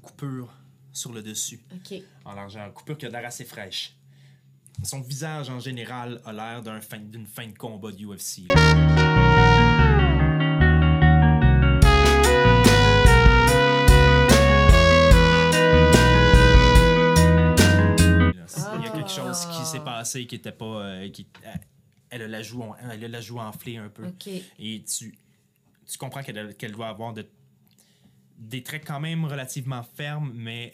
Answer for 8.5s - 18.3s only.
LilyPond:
<<
  \new Staff \with { instrumentName = "Trumpet" } { \time 4/4 \key e \lydian \tempo 4 = 73 ais'8 ais'4. r2 | gis'8 b'8 b'8 ais'8 b'8 b'8 cis''8 cis''8 | b'8 b'2. r8 | }
  \new Staff \with { instrumentName = "Clean electric guitar" } { \time 4/4 \key e \lydian dis16 cis'16 fis'16 cis'16 fis'16 ais16 fis'16 cis'16 dis16 cis'16 fis'16 cis'16 fis'16 ais16 fis'16 cis'16 | cis16 b16 fis'16 b16 fis'16 gis16 fis'16 b16 cis16 b16 fis'16 b16 fis'16 gis16 e16 b16 | e16 b16 dis'16 b16 dis'16 gis16 dis'16 b16 e16 b16 dis'16 b16 dis'16 gis16 dis'16 b16 | }
  \new Staff \with { instrumentName = "Fingered electric bass" } { \clef bass \time 4/4 \key e \lydian dis,8. b,,16 ais,,8 cis,8. r16 dis,8 dis,8 bis,,8 | cis,8. ais,,16 gis,,8 b,,8. r16 cis,8 cis,8 e,8~ | e,8. dis,16 b,,8 b,,8. r16 e,8 fis,8 eis,8 | }
  \new DrumStaff \with { instrumentName = "Drums" } \drummode { \time 4/4 r4 r4 r4 r4 | <hh bd>16 sn16 hh8 <hh sn>8 <hh bd>16 bd16 hh8 <hh bd>8 <hh sn>8 <hh bd>8 | <hh bd>8 hh8 <hh sn>8 <hh bd>16 bd16 <hh bd>8 hh8 <hh sn>8 hh8 | }
>>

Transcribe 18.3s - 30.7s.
là. Il y a quelque chose qui s'est passé qui était pas... euh, qui, euh, elle, a la joue, elle a la joue enflée un peu. Et tu, tu comprends qu'elle doit avoir de- des traits quand même relativement fermes, mais...